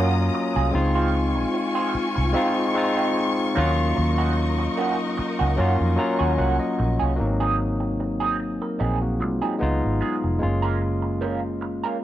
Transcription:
Already playing: fingered electric bass F#2, clean electric guitar F#3 A#3 C#4 F#4, string section F#3 D#5 A#5 D#6, tine electric piano F#3 A#3 C#4 F4
0.34 muted clean electric guitar stroke
0.56 fingered electric bass C2, clean electric guitar F#3 A#3 C#4 G#4
0.71 fingered electric bass C#2, tine electric piano G#3 C4 D#4 F4, muted clean electric guitar stroke
0.77 string section C4 F4 G#5 C#6
0.95 clean electric guitar F3 G#3 C4 F4
1.14 muted clean electric guitar stroke
1.36 muted clean electric guitar stroke
1.54 muted clean electric guitar stroke
1.75 clean electric guitar F3 G#3 C4 F4
1.95 muted fingered electric bass stroke
2.15 fingered electric bass C2, muted clean electric guitar stroke
2.33 clean electric guitar F3 G#3 C4 F4, tine electric piano G#3 C4 D#4 F4
2.74 tine electric piano G#3 C4 D#4 F4, muted clean electric guitar stroke
2.97 clean electric guitar F3 G#3 C4 F4
3.16 muted clean electric guitar stroke
3.55 fingered electric bass D#2, clean electric guitar D#3 A#3 C#4 F#4, tine electric piano F#3 A#3 C#4 F4, string section D#4 A#4 D#5
3.77 muted clean electric guitar stroke
3.95 fingered electric bass D#2, muted clean electric guitar stroke
4.18 clean electric guitar D#3 A#3 C#4 F#4
4.36 muted clean electric guitar stroke
4.59 muted clean electric guitar stroke
4.77 clean electric guitar D#3 A#3 C#4 F#4
5.17 muted clean electric guitar stroke, muted fingered electric bass stroke
5.39 fingered electric bass C#2, clean electric guitar D#3 A#3 C#4 F#4
5.56 fingered electric bass F#2, clean electric guitar D#3 A#3 C#4 F#4, tine electric piano F#3 A#3 C#4 F4
5.81 fingered electric bass F2
5.96 tine electric piano F#3 A#3 C#4 F4 A#5, muted clean electric guitar stroke
6.19 fingered electric bass D#2, clean electric guitar D#3 A#3 C#4 F#4, tine electric piano G#5
6.38 fingered electric bass C2, clean electric guitar D#3 A#3 C#4 F#4, tine electric piano F#5
6.59 tine electric piano D#5
6.79 fingered electric bass A#1, muted clean electric guitar stroke
6.99 fingered electric bass C2, clean electric guitar D#3 A#3 C#4 G#4
7.16 fingered electric bass G#1, tine electric piano F#3 A#3 B3 D#4, muted clean electric guitar stroke
7.25 tine electric piano C4
7.40 clean electric guitar F#3 C4 D#4 G#4
7.59 muted clean electric guitar stroke
7.80 muted clean electric guitar stroke
8.00 muted clean electric guitar stroke
8.20 clean electric guitar F#3 C4 D#4 G#4
8.62 tine electric piano A#4, muted clean electric guitar stroke
8.79 fingered electric bass A#1, clean electric guitar F#3 C4 D#4 G#4, tine electric piano C4 G#4
9.02 tine electric piano A#3 F#4
9.20 fingered electric bass C2, tine electric piano G#3 F4, muted clean electric guitar stroke
9.42 clean electric guitar F#3 C4 D#4 G#4, tine electric piano F#3 D#4
9.59 fingered electric bass C#2, tine electric piano G#3 B3 D#4 F4, muted clean electric guitar stroke
9.85 fingered electric bass G#1
10.01 clean electric guitar G#3 B3 F4 G#4
10.24 fingered electric bass F1, muted clean electric guitar stroke
10.39 tine electric piano G#3 A#3 C#4 F4, muted clean electric guitar stroke
10.43 fingered electric bass F#1
10.62 clean electric guitar A#3 C#4 F4 A#4
11.02 muted clean electric guitar stroke
11.21 clean electric guitar A#3 C#4 F4 A#4
11.61 muted clean electric guitar stroke
11.84 clean electric guitar A#3 C#4 F4 A#4

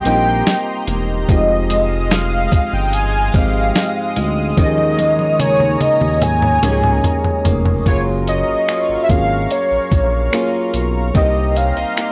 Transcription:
Already playing: steel-string acoustic guitar C3, synth keys C4 D#4 G4, analog synth pad G4 D#5 A#5 C6
0.04 analog synth bass A#1, synth keys G3 A#3 C4 D#4 F4, steel-string acoustic guitar A#3 D#4 G4, soft synth lead G5, closed hi-hat
0.14 synth keys G4
0.47 snare, closed hi-hat
0.88 analog synth bass E1, steel-string acoustic guitar A#3, closed hi-hat
1.28 analog synth bass F1, synth keys F3 G#3 C4 D#4 G4, steel-string acoustic guitar F3, analog synth pad G#3 D#5 F5 D#6, soft synth lead D#5, kick, closed hi-hat
1.70 steel-string acoustic guitar G#3, closed hi-hat
2.11 soft synth lead F5, snare, closed hi-hat
2.52 analog synth bass G1, kick, closed hi-hat
2.73 analog synth bass G1, soft synth lead G5
2.93 soft synth lead G#5, closed hi-hat
3.34 analog synth bass G#1, synth keys F3 G#3 C4 D#4 G4, steel-string acoustic guitar G#3 D#4 G4, soft synth lead F5, kick, closed hi-hat
3.75 snare, closed hi-hat
4.16 analog synth bass D2, steel-string acoustic guitar G#3, closed hi-hat
4.57 analog synth bass D#2, steel-string acoustic guitar D#3, synth keys F3 A#3 C#4 D#4 G4, analog synth pad C#5 A#5, soft synth lead D#5, kick, closed hi-hat, high tom
4.66 synth keys G#4
4.78 high tom
4.98 steel-string acoustic guitar A#3, closed hi-hat, high tom
5.19 high tom
5.40 steel-string acoustic guitar G#4, soft synth lead C#5, closed hi-hat, mid tom
5.60 mid tom
5.81 analog synth bass D#2, soft synth lead D#5, closed hi-hat, mid tom
6.01 analog synth bass D#2, mid tom
6.22 soft synth lead G#5, closed hi-hat, mid tom
6.42 mid tom
6.62 analog synth bass C#2, synth keys F3 A#3 C#4 D#4 G4, steel-string acoustic guitar A#3 C#4 G#4, closed hi-hat, mid tom
6.72 synth keys G#4
6.83 mid tom
7.04 closed hi-hat, floor tom
7.24 floor tom
7.45 analog synth bass F1, steel-string acoustic guitar A#3, closed hi-hat, floor tom
7.66 floor tom
7.85 analog synth bass F#1, synth keys F#3 A#3 C#4 F4 G#4, steel-string acoustic guitar F#3 F4, analog synth pad F#3 F5 A#5 C#6, soft synth lead C#5, kick, closed hi-hat
8.27 steel-string acoustic guitar C#4, soft synth lead D#5, closed hi-hat
8.48 analog synth bass G#1
8.68 steel-string acoustic guitar A#3 C#4 F4, finger snap, closed hi-hat
8.89 analog synth bass G#1
9.03 soft synth lead E5
9.09 analog synth bass G#1, synth keys F#3 A#3 C#4 F4 G#4, soft synth lead F5, kick, closed hi-hat
9.50 steel-string acoustic guitar A#3, soft synth lead C#5, closed hi-hat
9.71 analog synth bass A#1
9.92 analog synth bass A#1, steel-string acoustic guitar A#3, kick, closed hi-hat
10.32 synth keys F#3 A#3 C#4 F4 G#4, steel-string acoustic guitar A#3 C#4 F4, finger snap, closed hi-hat
10.74 analog synth bass B1, closed hi-hat
11.14 analog synth bass C2, steel-string acoustic guitar C3 G4, synth keys G3 A#3 C4 D#4 G4, analog synth pad G4 D#5 C6, soft synth lead D#5, kick, closed hi-hat
11.56 steel-string acoustic guitar C#4, soft synth lead F5, closed hi-hat
11.77 analog synth bass C2, steel-string acoustic guitar D#4
11.97 steel-string acoustic guitar A#3 D#4 G4, finger snap, closed hi-hat

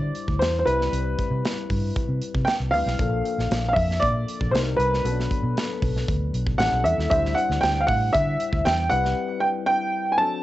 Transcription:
Already playing: fingered electric bass D3, tine electric piano G3 D4 E4 C5, grand piano D5
0.15 closed hi-hat
0.28 fingered electric bass D2, kick
0.39 fingered electric bass E2, grand piano C5, snare, closed hi-hat
0.59 grand piano C5
0.65 fingered electric bass C2, tine electric piano G3 C4 E4 B4, grand piano B4, closed hi-hat
0.81 snare
0.92 fingered electric bass C2, closed hi-hat
1.19 kick, closed hi-hat
1.31 fingered electric bass C3
1.45 snare, closed hi-hat
1.70 fingered electric bass G2, kick, open hi-hat
1.96 kick, closed hi-hat
2.09 fingered electric bass C3
2.22 closed hi-hat
2.34 fingered electric bass C3, kick
2.45 grand piano G5, snare, closed hi-hat
2.60 fingered electric bass C2
2.71 fingered electric bass D2, tine electric piano G3 C4 E4 B4, grand piano F5, open hi-hat
2.86 fingered electric bass B1, snare
2.99 fingered electric bass A#1, tine electric piano F3 A#3 D4 A4, kick, closed hi-hat
3.25 closed hi-hat
3.38 fingered electric bass A#1, snare
3.51 fingered electric bass A#1, snare, closed hi-hat
3.69 grand piano F5
3.73 fingered electric bass F2, grand piano E5, kick, open hi-hat
3.91 snare
4.00 fingered electric bass A#2, grand piano D5, kick, closed hi-hat
4.28 closed hi-hat
4.41 fingered electric bass A#1, kick
4.51 fingered electric bass C2, tine electric piano G3 C4 D#4 A#4, grand piano C5, closed hi-hat
4.55 snare
4.76 fingered electric bass C2, grand piano B4, closed hi-hat
4.94 snare
5.04 fingered electric bass B1, tine electric piano F#3 B3 C#4 A4, closed hi-hat
5.11 tine electric piano D4
5.20 snare
5.31 kick, closed hi-hat
5.43 fingered electric bass B2
5.57 snare, closed hi-hat
5.82 fingered electric bass B1, kick, open hi-hat
5.96 snare
6.08 fingered electric bass D2, kick, closed hi-hat
6.33 fingered electric bass B1, closed hi-hat
6.47 kick
6.58 fingered electric bass A1, tine electric piano G3 C#4 E4 A4, grand piano F#5, snare, closed hi-hat
6.72 fingered electric bass B1
6.84 fingered electric bass E2, grand piano E5, closed hi-hat
6.98 fingered electric bass D#2, snare
7.09 fingered electric bass D2, tine electric piano F#3 D4 E4 C5, grand piano E5, kick, closed hi-hat
7.16 tine electric piano G3
7.25 snare
7.34 grand piano F#5, closed hi-hat
7.49 fingered electric bass D2, snare
7.61 fingered electric bass D2, grand piano G5, snare, closed hi-hat
7.80 grand piano F5
7.87 fingered electric bass A2, grand piano F#5, kick, open hi-hat
8.13 fingered electric bass D3, grand piano E5, kick, closed hi-hat
8.40 closed hi-hat
8.53 fingered electric bass D2, kick
8.65 fingered electric bass E2, grand piano G5, snare, closed hi-hat
8.90 fingered electric bass C2, tine electric piano G3 C4 E4 B4, grand piano F#5, closed hi-hat
9.05 snare
9.40 grand piano G5
9.66 grand piano G5
10.12 grand piano G#5
10.18 tine electric piano F#3 C4 D4 A4, grand piano A5

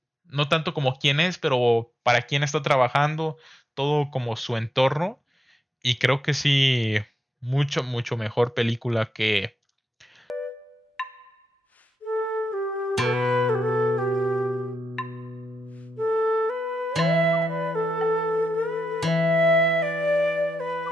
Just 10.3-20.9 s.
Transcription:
Already playing: xiao B4 D5
10.99 high woodblock
12.01 xiao A4
12.52 xiao G4
12.98 guzheng B2, xiao B4, high woodblock
13.05 xiao A4
13.13 xiao B4
13.49 xiao A4
13.54 xiao G4
13.62 xiao A4
13.69 xiao G4
13.75 xiao A4
13.97 xiao G4
14.98 high woodblock
15.97 xiao A4
16.49 xiao B4
16.96 guzheng E3, xiao E5, high woodblock
17.33 xiao B5 D6
17.40 xiao E5 G5 A5
17.46 xiao B4 D5 E5
17.75 xiao A4
18.01 low woodblock
18.54 xiao B4
19.02 guzheng E3, xiao E5
19.07 xiao E5
19.82 xiao D5
20.59 xiao B4
20.86 xiao D6

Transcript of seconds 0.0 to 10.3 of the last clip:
no tanto como quién es, pero para quién está trabajando, todo como su entorno. Y creo que sí, mucho, mucho mejor película que,